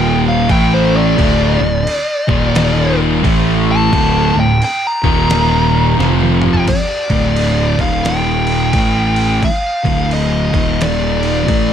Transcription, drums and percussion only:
0.49 kick loud
0.49 crash medium
1.18 kick loud
1.18 crash medium
1.87 crash medium
2.29 kick loud
2.55 snare loud
2.55 crash medium
3.24 kick loud
3.24 crash medium
3.93 kick loud
3.93 crash medium
4.62 crash medium
5.04 kick loud
5.30 snare loud
5.30 crash medium
6.00 snare medium
6.20 high tom medium
6.42 mid tom loud
6.54 floor tom medium
6.68 kick loud
6.68 crash loud
6.68 crash medium
7.10 kick loud
7.10 crash medium
7.36 crash medium
7.79 kick loud
7.79 crash medium
8.05 snare loud
8.05 crash medium
8.47 crash medium
8.73 kick loud
8.73 crash medium
9.16 crash medium
9.43 kick loud
9.43 crash medium
9.85 kick loud
9.85 crash medium
10.11 crash medium
10.54 kick loud
10.54 crash medium
10.81 snare loud
10.81 crash medium
11.23 crash medium
11.48 kick loud
11.48 crash medium

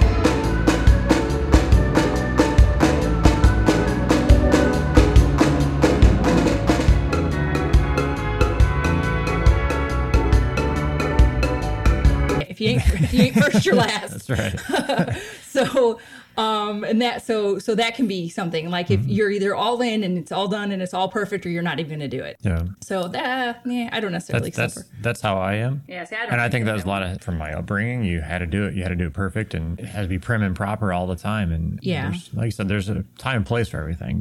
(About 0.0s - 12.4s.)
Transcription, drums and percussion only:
0.01 kick medium
0.01 crash medium
0.24 snare loud
0.24 clap medium
0.24 closed hi-hat medium
0.43 closed hi-hat medium
0.67 snare loud
0.67 clap medium
0.67 closed hi-hat medium
0.87 kick loud
0.87 closed hi-hat medium
1.10 snare loud
1.10 clap loud
1.10 closed hi-hat medium
1.30 closed hi-hat medium
1.53 kick medium
1.53 snare loud
1.53 clap medium
1.53 closed hi-hat medium
1.72 kick loud
1.72 closed hi-hat loud
1.96 snare loud
1.96 clap medium
1.96 closed hi-hat medium
2.16 closed hi-hat medium
2.39 snare loud
2.39 clap loud
2.39 closed hi-hat medium
2.58 kick loud
2.58 closed hi-hat medium
2.81 snare loud
2.81 clap loud
2.81 closed hi-hat medium
3.01 closed hi-hat medium
3.24 kick medium
3.24 snare loud
3.24 clap medium
3.24 closed hi-hat medium
3.44 kick loud
3.44 closed hi-hat loud
3.67 snare loud
3.67 clap loud
3.67 closed hi-hat medium
3.87 closed hi-hat medium
4.10 snare loud
4.10 clap medium
4.10 closed hi-hat medium
4.29 kick loud
4.29 closed hi-hat loud
4.53 snare loud
4.53 clap loud
4.53 closed hi-hat medium
4.73 closed hi-hat medium
4.96 kick loud
4.96 snare loud
4.96 clap medium
4.96 closed hi-hat medium
5.16 kick loud
5.16 closed hi-hat loud
5.39 snare loud
5.39 clap loud
5.39 closed hi-hat medium
5.60 closed hi-hat medium
5.83 snare loud
5.83 clap loud
5.83 closed hi-hat medium
6.02 kick loud
6.02 snare medium
6.25 snare medium
6.25 clap loud
6.36 snare medium
6.46 snare medium
6.68 snare loud
6.68 clap loud
6.79 snare medium
6.88 kick loud
6.88 closed hi-hat medium
7.12 cross-stick loud
7.12 closed hi-hat medium
7.31 closed hi-hat medium
7.55 cross-stick medium
7.55 closed hi-hat medium
7.73 kick loud
7.73 closed hi-hat medium
7.98 cross-stick loud
7.98 closed hi-hat medium
8.16 closed hi-hat medium
8.41 kick medium
8.41 cross-stick loud
8.41 closed hi-hat medium
8.60 kick medium
8.60 closed hi-hat medium
8.84 cross-stick loud
8.84 closed hi-hat medium
9.03 closed hi-hat medium
9.27 cross-stick medium
9.27 closed hi-hat medium
9.46 kick loud
9.46 closed hi-hat medium
9.70 cross-stick loud
9.70 closed hi-hat medium
9.89 closed hi-hat medium
10.14 kick medium
10.14 cross-stick loud
10.14 closed hi-hat medium
10.33 kick medium
10.33 closed hi-hat medium
10.57 cross-stick loud
10.57 closed hi-hat medium
10.76 closed hi-hat medium
10.99 cross-stick loud
10.99 closed hi-hat medium
11.19 kick loud
11.19 closed hi-hat medium
11.43 cross-stick loud
11.43 closed hi-hat medium
11.62 closed hi-hat medium
11.85 kick medium
11.85 cross-stick loud
11.85 closed hi-hat medium
12.05 kick medium
12.05 closed hi-hat medium
12.29 cross-stick loud
12.29 closed hi-hat medium

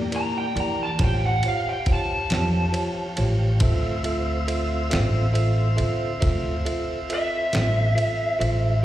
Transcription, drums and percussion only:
0.12 ride medium
0.57 ride medium
0.99 kick loud
0.99 snare soft
0.99 ride medium
1.43 ride medium
1.86 kick medium
1.86 ride medium
2.30 snare loud
2.30 ride medium
2.74 ride medium
3.17 ride medium
3.60 kick loud
3.60 ride medium
4.04 ride medium
4.48 ride medium
4.91 snare loud
4.91 ride medium
5.35 ride medium
5.78 ride medium
6.22 kick loud
6.22 snare soft
6.22 ride medium
6.66 ride medium
7.10 ride medium
7.53 snare loud
7.53 ride medium
7.98 ride medium
8.41 ride medium

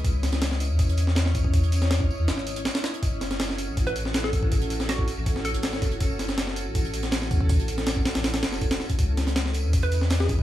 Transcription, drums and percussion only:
0.04 kick loud
0.04 open hi-hat medium
0.04 tambourine medium
0.23 snare soft
0.23 open hi-hat medium
0.23 tambourine medium
0.32 snare medium
0.32 closed hi-hat soft
0.41 snare loud
0.41 open hi-hat medium
0.41 tambourine medium
0.51 snare medium
0.51 snare soft
0.60 open hi-hat medium
0.60 tambourine medium
0.79 kick loud
0.79 open hi-hat medium
0.79 tambourine medium
0.89 closed hi-hat soft
0.97 open hi-hat medium
0.97 tambourine medium
1.07 snare soft
1.15 snare loud
1.15 open hi-hat medium
1.15 tambourine medium
1.26 snare medium
1.35 kick loud
1.35 open hi-hat medium
1.35 tambourine medium
1.44 kick loud
1.54 kick loud
1.54 open hi-hat medium
1.54 tambourine medium
1.64 closed hi-hat soft
1.72 open hi-hat medium
1.72 tambourine medium
1.82 snare medium
1.82 closed hi-hat soft
1.90 snare loud
1.90 open hi-hat medium
1.90 tambourine medium
2.00 kick loud
2.00 snare soft
2.11 tambourine medium
2.28 snare loud
2.28 open hi-hat medium
2.28 tambourine medium
2.38 snare soft
2.46 open hi-hat medium
2.46 tambourine medium
2.56 closed hi-hat soft
2.65 snare loud
2.65 open hi-hat medium
2.65 tambourine medium
2.75 snare loud
2.75 open hi-hat medium
2.84 snare loud
2.84 open hi-hat medium
2.84 tambourine medium
2.94 closed hi-hat soft
3.03 kick loud
3.03 open hi-hat medium
3.03 tambourine loud
3.21 snare medium
3.21 open hi-hat medium
3.21 tambourine medium
3.31 snare medium
3.31 closed hi-hat soft
3.39 snare loud
3.39 open hi-hat medium
3.39 tambourine medium
3.49 snare soft
3.49 snare medium
3.58 open hi-hat medium
3.58 tambourine medium
3.77 kick loud
3.77 open hi-hat medium
3.77 tambourine medium
3.87 closed hi-hat soft
3.96 open hi-hat medium
3.96 tambourine medium
4.05 snare soft
4.14 snare loud
4.14 open hi-hat medium
4.14 tambourine medium
4.24 snare medium
4.33 kick loud
4.33 open hi-hat medium
4.33 tambourine medium
4.43 kick loud
4.52 kick loud
4.52 open hi-hat medium
4.52 tambourine medium
4.62 closed hi-hat soft
4.70 open hi-hat medium
4.70 tambourine medium
4.80 snare medium
4.80 closed hi-hat soft
4.89 snare loud
4.89 open hi-hat medium
4.89 tambourine medium
4.99 kick loud
4.99 snare soft
5.08 open hi-hat medium
5.08 tambourine medium
5.26 kick loud
5.26 open hi-hat medium
5.26 tambourine medium
5.36 snare soft
5.45 open hi-hat medium
5.45 tambourine medium
5.54 closed hi-hat soft
5.63 snare loud
5.63 open hi-hat medium
5.63 tambourine medium
5.73 snare soft
5.82 kick loud
5.82 snare loud
5.82 open hi-hat medium
5.82 tambourine medium
5.92 closed hi-hat soft
6.00 kick loud
6.00 open hi-hat medium
6.00 tambourine medium
6.19 snare soft
6.19 open hi-hat medium
6.19 tambourine medium
6.28 snare medium
6.28 closed hi-hat soft
6.38 snare loud
6.38 open hi-hat medium
6.38 tambourine medium
6.47 snare soft
6.47 snare medium
6.56 open hi-hat medium
6.56 tambourine medium
6.75 kick loud
6.75 open hi-hat medium
6.75 tambourine medium
6.85 closed hi-hat soft
6.94 open hi-hat medium
6.94 tambourine medium
7.03 snare soft
7.03 closed hi-hat soft
7.12 snare loud
7.12 open hi-hat medium
7.12 tambourine medium
7.22 snare medium
7.31 kick loud
7.31 open hi-hat medium
7.31 tambourine medium
7.41 kick loud
7.49 kick loud
7.49 open hi-hat medium
7.49 tambourine medium
7.60 closed hi-hat soft
7.68 open hi-hat medium
7.68 tambourine medium
7.78 snare medium
7.78 closed hi-hat soft
7.86 snare loud
7.86 open hi-hat medium
7.86 tambourine loud
7.96 kick medium
7.96 snare soft
8.05 snare loud
8.05 open hi-hat medium
8.05 tambourine medium
8.15 snare loud
8.15 open hi-hat medium
8.24 snare loud
8.24 open hi-hat medium
8.24 tambourine loud
8.34 snare loud
8.34 open hi-hat medium
8.43 snare loud
8.43 snare medium
8.43 open hi-hat medium
8.43 tambourine medium
8.47 snare medium
8.47 tambourine medium
8.52 snare soft
8.52 snare medium
8.52 tambourine medium
8.61 kick medium
8.61 open hi-hat medium
8.61 tambourine medium
8.71 snare loud
8.71 open hi-hat medium
8.80 snare soft
8.80 tambourine medium
8.89 kick medium
8.89 closed hi-hat soft
8.89 open hi-hat medium
8.99 kick loud
8.99 open hi-hat medium
8.99 tambourine medium
9.17 snare soft
9.17 open hi-hat medium
9.17 tambourine medium
9.27 snare medium
9.27 closed hi-hat soft
9.36 snare loud
9.36 open hi-hat medium
9.36 tambourine medium
9.46 snare soft
9.46 snare medium
9.54 open hi-hat medium
9.54 tambourine medium
9.73 kick loud
9.73 open hi-hat medium
9.73 tambourine medium
9.82 closed hi-hat soft
9.91 open hi-hat medium
9.91 tambourine medium
10.01 snare soft
10.10 snare loud
10.10 open hi-hat medium
10.10 tambourine medium
10.20 snare medium
10.28 kick loud
10.28 open hi-hat medium
10.28 tambourine medium
10.39 kick loud

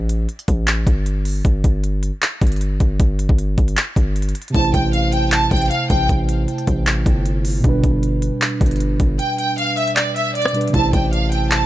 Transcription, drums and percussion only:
0.09 closed hi-hat medium
0.29 closed hi-hat medium
0.39 closed hi-hat medium
0.48 kick medium
0.48 closed hi-hat medium
0.67 clap loud
0.67 closed hi-hat medium
0.87 kick medium
0.87 closed hi-hat medium
1.06 closed hi-hat medium
1.25 open hi-hat medium
1.45 kick loud
1.45 closed hi-hat medium
1.64 kick medium
1.64 closed hi-hat medium
1.84 closed hi-hat medium
2.03 closed hi-hat medium
2.22 clap loud
2.22 closed hi-hat medium
2.42 kick medium
2.42 closed hi-hat medium
2.47 closed hi-hat medium
2.52 closed hi-hat medium
2.56 closed hi-hat medium
2.61 closed hi-hat medium
2.80 kick loud
2.80 closed hi-hat medium
3.00 kick loud
3.00 closed hi-hat medium
3.19 closed hi-hat medium
3.29 kick loud
3.38 closed hi-hat medium
3.58 kick loud
3.58 closed hi-hat medium
3.68 closed hi-hat medium
3.77 clap loud
3.77 closed hi-hat medium
3.96 kick medium
3.96 closed hi-hat medium
4.16 closed hi-hat medium
4.22 closed hi-hat medium
4.29 closed hi-hat medium
4.35 closed hi-hat medium
4.35 open hi-hat medium
4.42 closed hi-hat medium
4.48 closed hi-hat medium
4.54 kick loud
4.54 closed hi-hat medium
4.74 kick medium
4.74 closed hi-hat medium
4.93 closed hi-hat medium
5.12 closed hi-hat medium
5.32 clap loud
5.32 closed hi-hat medium
5.51 kick medium
5.51 closed hi-hat medium
5.56 closed hi-hat medium
5.62 closed hi-hat medium
5.66 closed hi-hat medium
5.71 closed hi-hat medium
5.90 kick loud
5.90 closed hi-hat medium
6.09 kick loud
6.09 closed hi-hat medium
6.29 closed hi-hat medium
6.48 closed hi-hat medium
6.58 closed hi-hat medium
6.67 kick medium
6.67 closed hi-hat medium
6.87 clap loud
6.87 closed hi-hat medium
7.06 kick medium
7.06 closed hi-hat medium
7.26 closed hi-hat medium
7.45 open hi-hat medium
7.64 kick loud
7.64 closed hi-hat medium
7.84 kick medium
7.84 closed hi-hat medium
8.03 closed hi-hat medium
8.22 closed hi-hat medium
8.41 clap loud
8.41 closed hi-hat medium
8.61 kick medium
8.61 closed hi-hat medium
8.66 closed hi-hat medium
8.71 closed hi-hat medium
8.76 closed hi-hat medium
8.80 closed hi-hat medium
9.00 kick loud
9.00 closed hi-hat medium
9.19 closed hi-hat medium
9.38 closed hi-hat medium
9.58 closed hi-hat medium
9.77 closed hi-hat medium
9.87 closed hi-hat medium
9.96 clap loud
9.96 closed hi-hat medium
10.16 closed hi-hat medium
10.35 closed hi-hat medium
10.42 cross-stick loud
10.42 closed hi-hat medium
10.48 closed hi-hat medium
10.54 closed hi-hat medium
10.54 open hi-hat medium
10.61 closed hi-hat medium
10.68 closed hi-hat medium
10.74 kick loud
10.74 closed hi-hat medium
10.93 kick medium
10.93 closed hi-hat medium
11.13 closed hi-hat medium
11.32 closed hi-hat medium
11.51 clap loud
11.51 closed hi-hat medium

